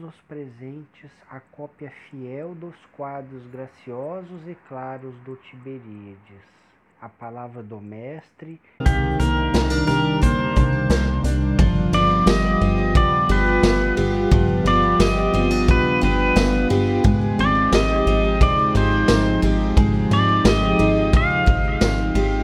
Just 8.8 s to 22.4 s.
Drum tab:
RD |--------|xxxxxxxx|xxxxxxxx|xxxxxxxx|
HH |xxxxxxxx|--------|--------|--------|
TB |--------|--x---x-|--x---x-|--x---x-|
SD |--o---o-|--o---o-|--o---o-|--o---o-|
BD |o---oo--|o---o---|o---o---|o---o---|

RD |xxxxxxxx|
HH |--------|
TB |--x---x-|
SD |--o---o-|
BD |o---oo--|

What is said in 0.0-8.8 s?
os presentes a cópia fiel dos quadros graciosos e claros do Tiberíades. A palavra do Mestre